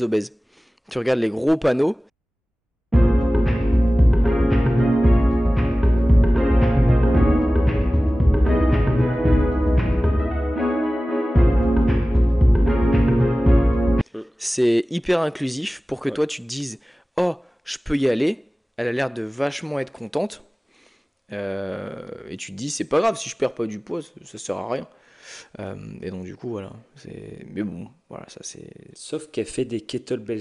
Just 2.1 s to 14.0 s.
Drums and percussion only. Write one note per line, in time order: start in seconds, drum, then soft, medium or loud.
2.94 kick loud
2.94 shaker medium
3.08 shaker medium
3.20 shaker loud
3.35 cross-stick medium
3.35 shaker medium
3.46 kick medium
3.46 clap loud
3.46 shaker medium
3.61 shaker medium
3.72 shaker loud
3.87 shaker medium
3.99 kick loud
3.99 shaker medium
4.13 cross-stick loud
4.13 shaker soft
4.25 cross-stick medium
4.25 shaker medium
4.40 shaker soft
4.51 kick loud
4.51 clap medium
4.51 shaker medium
4.66 cross-stick loud
4.66 mid tom loud
4.66 shaker medium
4.78 shaker loud
4.92 shaker medium
5.04 kick loud
5.04 shaker medium
5.18 shaker soft
5.30 shaker loud
5.45 shaker medium
5.57 kick medium
5.57 clap loud
5.57 shaker medium
5.71 shaker medium
5.83 cross-stick loud
5.83 shaker medium
5.98 shaker medium
6.09 kick loud
6.09 shaker medium
6.24 cross-stick medium
6.24 shaker soft
6.36 cross-stick medium
6.36 shaker medium
6.50 shaker soft
6.62 kick loud
6.62 clap medium
6.62 shaker medium
6.76 mid tom loud
6.76 shaker medium
6.88 shaker loud
7.02 cross-stick medium
7.02 shaker medium
7.15 kick loud
7.15 shaker medium
7.29 shaker soft
7.41 shaker loud
7.55 cross-stick medium
7.55 shaker medium
7.67 kick medium
7.67 clap medium
7.67 shaker medium
7.81 shaker medium
7.93 shaker medium
8.08 shaker medium
8.20 kick loud
8.20 shaker medium
8.34 cross-stick medium
8.34 shaker medium
8.46 cross-stick medium
8.46 shaker medium
8.61 shaker soft
8.72 kick loud
8.72 clap medium
8.72 shaker medium
8.87 cross-stick loud
8.87 mid tom loud
8.87 shaker medium
8.99 shaker loud
9.13 shaker medium
9.25 kick loud
9.25 shaker medium
9.39 shaker medium
9.52 shaker loud
9.66 shaker medium
9.78 kick medium
9.78 clap loud
9.78 shaker medium
9.92 shaker medium
10.04 cross-stick medium
10.04 shaker loud
10.18 shaker medium
11.36 kick loud
11.36 shaker medium
11.50 shaker medium
11.62 shaker loud
11.77 cross-stick medium
11.77 shaker medium
11.88 kick medium
11.88 clap loud
11.88 shaker medium
12.03 shaker medium
12.14 shaker loud
12.29 shaker medium
12.41 kick loud
12.41 shaker medium
12.55 cross-stick medium
12.55 shaker soft
12.67 cross-stick medium
12.67 shaker medium
12.82 shaker soft
12.93 kick loud
12.93 clap medium
12.93 shaker medium
13.08 cross-stick loud
13.08 mid tom loud
13.08 shaker medium
13.20 shaker loud
13.34 shaker medium
13.46 kick loud
13.46 shaker medium
13.60 shaker soft
13.73 shaker loud
13.87 shaker medium